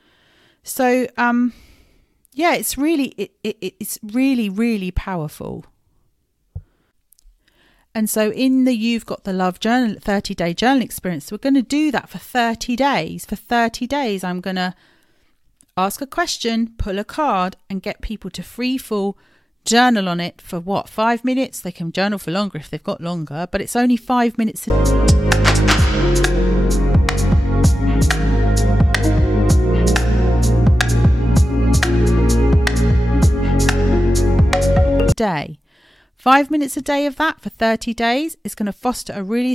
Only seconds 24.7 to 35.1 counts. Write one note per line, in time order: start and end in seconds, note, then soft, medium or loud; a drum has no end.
24.70 25.77 G#1 medium
24.70 25.77 G#3 medium
24.70 25.77 D#4 medium
24.70 25.77 F#4 medium
24.70 25.76 A#4 medium
24.70 25.98 A#4 medium
24.70 25.74 C5 medium
24.85 shaker medium
25.08 kick loud
25.08 cabasa medium
25.32 finger snap loud
25.32 shaker medium
25.46 clap medium
25.55 cabasa medium
25.55 shaker soft
25.69 clap loud
25.78 27.63 F#1 medium
25.78 27.63 F#3 medium
25.78 27.63 C#4 medium
25.78 27.63 G#4 medium
25.78 29.47 A#4 medium
25.78 29.47 F5 medium
25.78 kick loud
25.78 shaker medium
26.02 27.70 F4 medium
26.16 shaker medium
26.22 27.83 G#4 medium
26.22 finger snap loud
26.22 shaker medium
26.35 27.98 A#4 soft
26.71 shaker medium
26.94 kick loud
27.09 finger snap medium
27.18 shaker medium
27.32 kick loud
27.64 29.48 G#1 medium
27.64 29.48 G#3 medium
27.64 29.48 D#4 medium
27.64 29.48 F#4 medium
27.64 29.48 C5 medium
27.64 kick loud
27.64 shaker medium
28.02 kick medium
28.02 shaker medium
28.11 finger snap loud
28.11 shaker medium
28.57 shaker medium
28.80 kick loud
28.94 finger snap loud
29.03 29.70 D#4 medium
29.03 shaker medium
29.18 kick medium
29.23 29.86 F#4 medium
29.36 29.97 G#4 soft
29.50 33.20 A#1 medium
29.50 33.19 A#3 medium
29.50 35.04 C#4 medium
29.50 35.04 G#4 medium
29.50 kick loud
29.50 shaker medium
29.87 shaker medium
29.96 finger snap loud
29.96 shaker medium
30.43 shaker medium
30.67 kick loud
30.81 finger snap loud
30.89 shaker medium
31.04 kick loud
31.36 kick loud
31.36 shaker soft
31.74 kick medium
31.74 shaker medium
31.83 33.42 F4 medium
31.83 finger snap loud
31.83 shaker medium
32.03 33.21 G#4 medium
32.03 shaker soft
32.17 33.70 A#4 medium
32.30 shaker soft
32.53 kick loud
32.67 finger snap loud
32.76 shaker medium
32.90 kick medium
33.22 35.07 F#1 medium
33.22 35.06 F#3 medium
33.22 34.91 G#4 soft
33.22 35.06 A#4 medium
33.22 35.12 F5 medium
33.22 kick loud
33.22 shaker soft
33.60 shaker medium
33.69 finger snap loud
33.69 shaker soft
33.92 35.04 F4 medium
34.16 shaker medium
34.39 kick loud
34.53 34.77 C#5 medium
34.53 finger snap loud
34.53 low woodblock medium
34.62 shaker medium
34.76 kick loud
34.76 low woodblock soft
34.85 35.12 C#4 medium
35.00 35.05 A#4 medium
35.05 35.12 G#1 medium
35.05 35.12 F4 medium
35.05 35.12 A#4 medium
35.05 kick loud
35.05 shaker soft